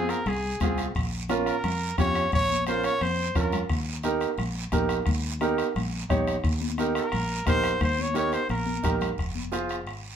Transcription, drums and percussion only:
0.09 bombo rim medium
0.09 short guiro medium
0.26 bombo rim medium
0.26 low conga medium
0.26 long guiro medium
0.60 bombo low medium
0.60 bombo rim medium
0.60 high conga medium
0.60 low conga medium
0.60 short guiro medium
0.78 bombo rim medium
0.78 short guiro medium
0.95 bombo low medium
0.95 bombo rim medium
0.95 long guiro medium
1.29 bombo rim medium
1.29 high conga medium
1.29 short guiro medium
1.46 bombo rim medium
1.46 short guiro medium
1.64 bombo rim medium
1.64 low conga medium
1.64 long guiro medium
1.98 bombo low medium
1.98 bombo rim medium
1.98 high conga medium
1.98 short guiro medium
2.15 bombo rim medium
2.15 short guiro medium
2.32 bombo low medium
2.32 bombo rim medium
2.32 low conga medium
2.32 long guiro medium
2.50 high conga medium
2.67 bombo rim medium
2.67 high conga medium
2.67 short guiro medium
2.83 bombo rim medium
2.83 short guiro medium
3.01 bombo rim medium
3.01 high conga medium
3.01 long guiro medium
3.35 bombo low medium
3.35 bombo rim medium
3.35 short guiro medium
3.53 bombo rim medium
3.53 low conga medium
3.53 short guiro medium
3.69 bombo low medium
3.69 bombo rim medium
3.69 long guiro medium
4.03 bombo rim medium
4.03 high conga medium
4.03 short guiro medium
4.21 bombo rim medium
4.21 short guiro medium
4.38 bombo rim medium
4.38 low conga medium
4.38 long guiro medium
4.72 bombo low medium
4.72 bombo rim medium
4.72 high conga medium
4.72 short guiro medium
4.89 bombo rim medium
4.89 short guiro medium
5.06 bombo low medium
5.06 bombo rim medium
5.06 low conga medium
5.06 long guiro medium
5.41 bombo rim medium
5.41 high conga medium
5.41 short guiro medium
5.58 bombo rim medium
5.58 short guiro medium
5.76 bombo rim medium
5.76 low conga medium
5.76 long guiro medium
6.10 bombo low medium
6.10 bombo rim medium
6.10 high conga medium
6.10 low conga medium
6.10 short guiro medium
6.27 bombo rim medium
6.27 short guiro medium
6.44 bombo low medium
6.44 bombo rim medium
6.44 long guiro medium
6.61 high conga medium
6.78 bombo rim medium
6.78 high conga medium
6.78 short guiro medium
6.95 bombo rim medium
6.95 short guiro medium
7.12 bombo rim medium
7.12 low conga medium
7.12 long guiro medium
7.47 bombo low medium
7.47 bombo rim medium
7.47 high conga medium
7.47 short guiro medium
7.64 bombo rim medium
7.64 short guiro medium
7.81 bombo low medium
7.81 bombo rim medium
7.81 low conga medium
7.81 long guiro medium
7.99 high conga medium
8.15 bombo rim medium
8.15 high conga medium
8.15 short guiro medium
8.32 bombo rim medium
8.32 short guiro medium
8.49 bombo rim medium
8.49 high conga medium
8.49 long guiro medium
8.66 high conga medium
8.84 bombo low medium
8.84 bombo rim medium
8.84 low conga medium
8.84 short guiro medium
9.01 bombo rim medium
9.01 low conga medium
9.01 short guiro medium
9.18 bombo low medium
9.18 bombo rim medium
9.18 long guiro medium
9.35 high conga medium
9.52 bombo rim medium
9.52 high conga medium
9.52 short guiro medium
9.69 bombo rim medium
9.69 short guiro medium
9.87 bombo rim medium
9.87 long guiro medium

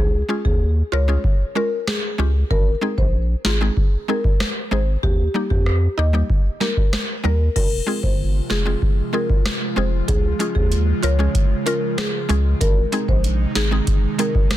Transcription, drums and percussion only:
0.45 kick medium
1.24 kick medium
1.87 cross-stick loud
1.87 snare loud
2.51 kick loud
2.98 kick medium
3.45 snare loud
3.77 kick loud
4.24 kick medium
4.40 cross-stick loud
4.40 snare loud
5.03 kick loud
5.51 kick medium
5.66 cross-stick medium
6.30 kick loud
6.61 snare medium
6.77 kick loud
6.93 cross-stick loud
6.93 snare loud
7.56 kick loud
7.56 crash medium
8.03 kick medium
8.50 snare loud
8.82 kick loud
9.30 kick medium
9.46 cross-stick loud
9.46 snare loud
10.08 kick loud
10.08 closed hi-hat medium
10.40 closed hi-hat medium
10.56 kick medium
10.72 closed hi-hat medium
11.03 closed hi-hat medium
11.35 kick loud
11.35 closed hi-hat medium
11.67 closed hi-hat medium
11.98 cross-stick loud
11.98 snare loud
11.98 closed hi-hat medium
12.29 closed hi-hat soft
12.61 kick loud
12.61 closed hi-hat medium
12.93 closed hi-hat medium
13.08 kick medium
13.24 closed hi-hat medium
13.55 snare loud
13.55 closed hi-hat medium
13.87 kick loud
13.87 closed hi-hat medium
14.19 closed hi-hat medium
14.35 kick loud
14.51 cross-stick loud
14.51 snare loud
14.51 closed hi-hat medium

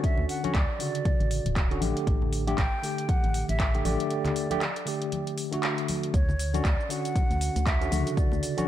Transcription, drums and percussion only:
0.04 kick loud
0.04 closed hi-hat medium
0.17 low conga medium
0.29 open hi-hat loud
0.44 closed hi-hat medium
0.44 high conga medium
0.55 kick loud
0.55 clap loud
0.55 closed hi-hat medium
0.80 open hi-hat loud
0.95 closed hi-hat medium
1.05 kick loud
1.05 closed hi-hat medium
1.05 high conga medium
1.20 closed hi-hat soft
1.31 open hi-hat loud
1.46 closed hi-hat medium
1.46 muted conga soft
1.56 kick loud
1.56 clap loud
1.56 closed hi-hat medium
1.71 closed hi-hat soft
1.82 open hi-hat loud
1.82 high conga medium
1.97 closed hi-hat soft
2.07 kick loud
2.07 closed hi-hat medium
2.22 low conga medium
2.33 open hi-hat loud
2.47 closed hi-hat medium
2.47 muted conga soft
2.47 high conga medium
2.58 kick loud
2.58 clap loud
2.58 closed hi-hat medium
2.83 open hi-hat loud
2.98 closed hi-hat medium
3.09 kick loud
3.09 closed hi-hat medium
3.09 high conga medium
3.24 closed hi-hat soft
3.34 open hi-hat loud
3.48 closed hi-hat medium
3.48 muted conga soft
3.60 kick loud
3.60 clap loud
3.60 closed hi-hat medium
3.74 closed hi-hat soft
3.74 muted conga medium
3.85 open hi-hat loud
3.85 high conga medium
4.00 closed hi-hat medium
4.11 closed hi-hat medium
4.25 clap soft
4.25 closed hi-hat soft
4.25 low conga medium
4.36 open hi-hat loud
4.51 closed hi-hat medium
4.51 muted conga soft
4.51 high conga medium
4.61 clap loud
4.61 closed hi-hat medium
4.76 closed hi-hat soft
4.87 open hi-hat loud
5.02 closed hi-hat medium
5.12 closed hi-hat medium
5.12 high conga medium
5.27 closed hi-hat soft
5.38 open hi-hat loud
5.53 closed hi-hat medium
5.53 muted conga soft
5.63 clap loud
5.63 closed hi-hat medium
5.78 closed hi-hat soft
5.88 open hi-hat loud
5.88 high conga medium
6.03 closed hi-hat medium
6.14 kick loud
6.14 closed hi-hat medium
6.14 cabasa soft
6.29 low conga medium
6.29 cabasa soft
6.39 open hi-hat loud
6.39 cabasa medium
6.54 closed hi-hat medium
6.54 muted conga soft
6.54 high conga medium
6.54 cabasa soft
6.65 kick loud
6.65 clap loud
6.65 closed hi-hat medium
6.65 cabasa soft
6.80 cabasa soft
6.90 open hi-hat loud
6.90 cabasa medium
7.05 closed hi-hat medium
7.05 cabasa soft
7.16 kick loud
7.16 closed hi-hat medium
7.16 high conga medium
7.16 cabasa soft
7.31 closed hi-hat soft
7.31 cabasa soft
7.41 open hi-hat loud
7.41 cabasa medium
7.56 closed hi-hat medium
7.56 muted conga soft
7.56 cabasa soft
7.66 kick loud
7.66 clap loud
7.66 closed hi-hat medium
7.66 cabasa soft
7.81 closed hi-hat soft
7.81 muted conga medium
7.81 cabasa soft
7.91 open hi-hat loud
7.91 high conga medium
7.91 cabasa medium
8.07 closed hi-hat medium
8.07 cabasa soft
8.17 kick loud
8.17 closed hi-hat medium
8.17 cabasa soft
8.32 low conga medium
8.32 cabasa soft
8.43 open hi-hat loud
8.43 cabasa medium
8.58 closed hi-hat medium
8.58 high conga loud
8.58 cabasa soft

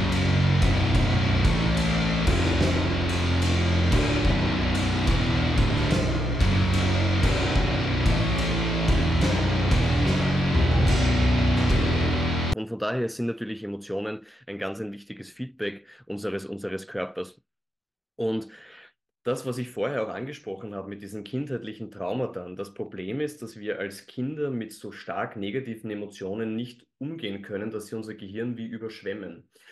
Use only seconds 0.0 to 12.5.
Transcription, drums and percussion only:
0.12 ride loud
0.62 kick loud
0.62 ride medium
0.95 kick loud
0.95 ride loud
1.45 kick loud
1.45 ride medium
1.77 ride loud
2.27 kick loud
2.27 crash loud
2.45 snare soft
2.61 snare loud
3.09 ride medium
3.42 ride loud
3.92 kick loud
3.92 crash loud
4.25 kick loud
4.75 ride medium
5.07 kick loud
5.07 ride loud
5.58 kick loud
5.58 ride medium
5.76 snare soft
5.91 snare loud
5.91 ride loud
6.41 kick loud
6.41 ride medium
6.74 ride loud
7.23 kick loud
7.23 crash loud
7.56 kick loud
8.06 kick loud
8.06 ride medium
8.38 ride loud
8.88 kick loud
8.88 ride medium
9.21 snare loud
9.21 ride medium
9.71 kick loud
9.71 ride medium
10.06 snare medium
10.55 mid tom medium
10.71 floor tom medium
10.87 kick loud
10.87 crash loud
10.87 crash medium
11.56 snare soft
11.70 kick medium
11.70 crash medium

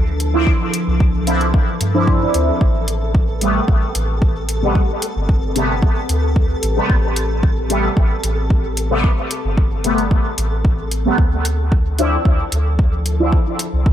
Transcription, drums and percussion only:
0.20 closed hi-hat medium
0.47 kick loud
0.74 closed hi-hat medium
1.00 kick loud
1.27 closed hi-hat medium
1.41 closed hi-hat soft
1.54 kick loud
1.81 closed hi-hat medium
2.07 kick loud
2.34 closed hi-hat medium
2.61 kick loud
2.88 closed hi-hat medium
3.15 kick loud
3.41 closed hi-hat medium
3.68 kick loud
3.95 closed hi-hat medium
4.22 kick loud
4.49 closed hi-hat medium
4.75 kick loud
5.02 closed hi-hat medium
5.29 kick loud
5.56 closed hi-hat medium
5.82 kick loud
6.09 closed hi-hat medium
6.36 kick loud
6.63 closed hi-hat medium
6.90 kick loud
7.16 closed hi-hat medium
7.43 kick loud
7.70 closed hi-hat medium
7.97 kick loud
8.23 closed hi-hat medium
8.50 kick loud
8.77 closed hi-hat medium
9.04 kick loud
9.31 closed hi-hat medium
9.57 kick loud
9.84 closed hi-hat medium
9.98 closed hi-hat soft
10.11 kick loud
10.38 closed hi-hat medium
10.65 kick loud
10.91 closed hi-hat medium
11.18 kick loud
11.45 closed hi-hat medium
11.72 kick loud
11.99 closed hi-hat medium
12.25 kick loud
12.52 closed hi-hat medium
12.79 kick loud
13.06 closed hi-hat medium
13.32 kick loud
13.59 closed hi-hat medium
13.86 kick loud

